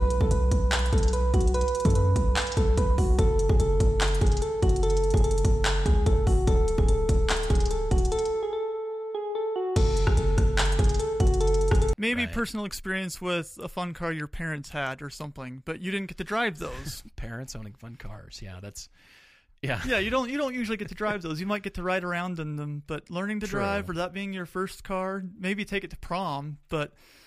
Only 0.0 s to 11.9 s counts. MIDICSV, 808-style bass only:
0, 0, Header, 1, 2, 480
1, 0, Start_track
1, 0, Key_signature, 3, "minor"
1, 0, Tempo, 410959
1, 1802, Time_signature, 4, 2, 24, 8
1, 13938, End_track
2, 0, Start_track
2, 0, Title_t, "808-style bass"
2, 0, Program_c, 0, 38
2, 0, Note_on_c, 0, 35, 109
2, 227, Note_off_c, 0, 35, 0
2, 242, Note_on_c, 0, 35, 100
2, 357, Note_off_c, 0, 35, 0
2, 362, Note_on_c, 0, 35, 112
2, 593, Note_off_c, 0, 35, 0
2, 601, Note_on_c, 0, 35, 101
2, 1062, Note_off_c, 0, 35, 0
2, 1082, Note_on_c, 0, 35, 105
2, 1543, Note_off_c, 0, 35, 0
2, 1562, Note_on_c, 0, 35, 106
2, 1908, Note_off_c, 0, 35, 0
2, 2162, Note_on_c, 0, 42, 101
2, 2507, Note_off_c, 0, 42, 0
2, 2521, Note_on_c, 0, 35, 102
2, 2752, Note_off_c, 0, 35, 0
2, 3001, Note_on_c, 0, 35, 104
2, 3232, Note_off_c, 0, 35, 0
2, 3241, Note_on_c, 0, 35, 105
2, 3472, Note_off_c, 0, 35, 0
2, 3483, Note_on_c, 0, 35, 108
2, 3713, Note_off_c, 0, 35, 0
2, 3721, Note_on_c, 0, 30, 105
2, 4067, Note_off_c, 0, 30, 0
2, 4081, Note_on_c, 0, 30, 104
2, 4194, Note_off_c, 0, 30, 0
2, 4201, Note_on_c, 0, 30, 112
2, 4432, Note_off_c, 0, 30, 0
2, 4441, Note_on_c, 0, 30, 104
2, 4902, Note_off_c, 0, 30, 0
2, 4922, Note_on_c, 0, 30, 105
2, 5152, Note_off_c, 0, 30, 0
2, 5402, Note_on_c, 0, 30, 108
2, 5978, Note_off_c, 0, 30, 0
2, 6002, Note_on_c, 0, 30, 102
2, 6347, Note_off_c, 0, 30, 0
2, 6361, Note_on_c, 0, 30, 100
2, 6822, Note_off_c, 0, 30, 0
2, 6841, Note_on_c, 0, 37, 104
2, 7072, Note_off_c, 0, 37, 0
2, 7082, Note_on_c, 0, 30, 103
2, 7312, Note_off_c, 0, 30, 0
2, 7322, Note_on_c, 0, 30, 108
2, 7552, Note_off_c, 0, 30, 0
2, 7561, Note_on_c, 0, 26, 104
2, 7907, Note_off_c, 0, 26, 0
2, 7921, Note_on_c, 0, 26, 106
2, 8037, Note_off_c, 0, 26, 0
2, 8041, Note_on_c, 0, 26, 105
2, 8272, Note_off_c, 0, 26, 0
2, 8281, Note_on_c, 0, 26, 102
2, 8742, Note_off_c, 0, 26, 0
2, 8761, Note_on_c, 0, 26, 106
2, 9222, Note_off_c, 0, 26, 0
2, 9242, Note_on_c, 0, 26, 108
2, 9472, Note_off_c, 0, 26, 0
2, 11402, Note_on_c, 0, 30, 113
2, 11747, Note_off_c, 0, 30, 0
2, 11762, Note_on_c, 0, 30, 103
2, 11877, Note_off_c, 0, 30, 0
2, 11882, Note_on_c, 0, 30, 113
2, 12112, Note_off_c, 0, 30, 0
2, 12121, Note_on_c, 0, 30, 104
2, 12582, Note_off_c, 0, 30, 0
2, 12602, Note_on_c, 0, 30, 103
2, 12832, Note_off_c, 0, 30, 0
2, 13083, Note_on_c, 0, 30, 107
2, 13658, Note_off_c, 0, 30, 0
2, 13682, Note_on_c, 0, 30, 103
2, 13938, Note_off_c, 0, 30, 0
2, 13938, End_track
0, 0, End_of_file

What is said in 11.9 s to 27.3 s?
Maybe right. personal experience with a fun car your parents had or something, but you didn't get to drive those. parents owning fun cars. Yeah, that's yeah. yeah, you don't you don't usually get to drive those. You might get to ride around in them, but learning to True. drive or that being your first car, maybe take it to prom, but